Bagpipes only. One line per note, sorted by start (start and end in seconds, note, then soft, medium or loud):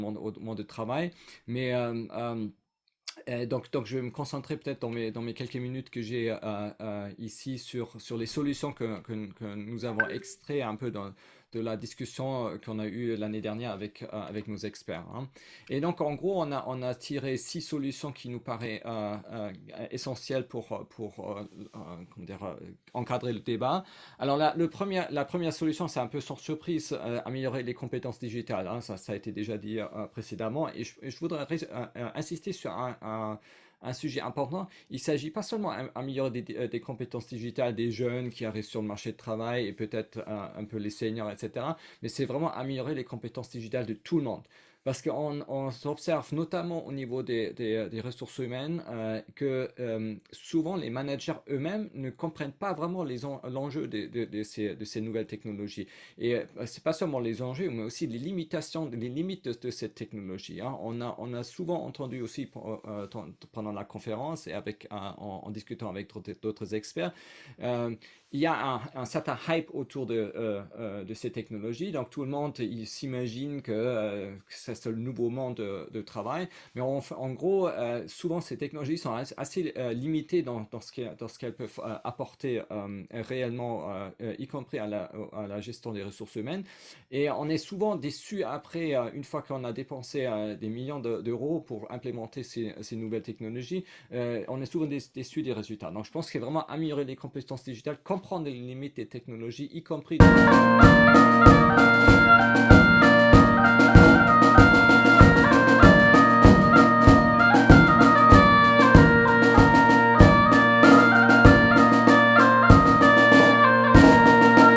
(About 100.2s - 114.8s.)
100.20 114.76 A#2 medium
100.20 114.76 A#3 medium
100.20 100.48 A#4 medium
100.48 100.52 D5 medium
100.52 100.79 C5 medium
100.79 100.84 F5 medium
100.84 101.08 D5 medium
101.08 101.14 F5 medium
101.14 101.42 D#5 loud
101.42 101.51 D#5 medium
101.42 101.45 F5 medium
101.51 101.59 D5 medium
101.59 101.70 D#5 medium
101.70 101.77 G5 medium
101.77 102.39 F5 loud
102.39 102.70 G5 medium
102.70 103.02 F5 medium
103.02 103.33 D5 medium
103.33 103.57 D#5 medium
103.57 103.64 G5 medium
103.64 103.89 F5 medium
103.89 103.96 G5 medium
103.96 104.15 F5 medium
104.15 104.20 G5 medium
104.20 104.28 F5 medium
104.28 104.55 D#5 loud
104.55 105.20 F5 loud
104.55 104.58 G5 loud
105.20 105.44 A#4 medium
105.44 105.51 D5 medium
105.51 105.80 C5 medium
105.80 106.13 D5 medium
105.80 105.83 F5 medium
106.13 106.73 D#5 medium
106.73 106.77 F5 medium
106.77 107.40 D#5 medium
107.40 107.51 F5 medium
107.51 107.56 G#5 medium
107.56 107.72 G5 loud
107.72 107.88 F5 medium
107.88 107.99 D#5 medium
107.99 108.04 F5 medium
108.04 108.15 D#5 medium
108.15 108.19 D5 medium
108.19 108.34 D#5 loud
108.34 108.83 D5 loud
108.83 108.97 C5 medium
108.97 109.25 A#4 medium
109.25 109.55 A#4 medium
109.25 109.28 C5 soft
109.55 109.59 G#4 medium
109.59 110.15 A#4 medium
110.15 110.21 D#5 medium
110.21 110.46 D5 medium
110.46 110.53 D#5 medium
110.53 110.84 D5 medium
110.84 110.91 F5 medium
110.91 110.98 D#5 medium
110.98 111.12 F5 medium
111.12 111.23 F5 medium
111.12 111.15 G5 medium
111.23 111.30 G5 medium
111.30 111.46 F5 medium
111.46 111.71 D5 medium
111.71 111.78 F5 medium
111.78 112.09 D#5 medium
112.09 112.36 D5 medium
112.36 112.63 C5 medium
112.36 112.40 F5 medium
112.63 112.70 F5 medium
112.70 113.02 D#5 medium
113.02 113.64 D5 loud
113.64 113.84 C5 medium
113.84 113.95 C5 medium
113.84 113.88 D5 medium
113.95 114.76 A#4 medium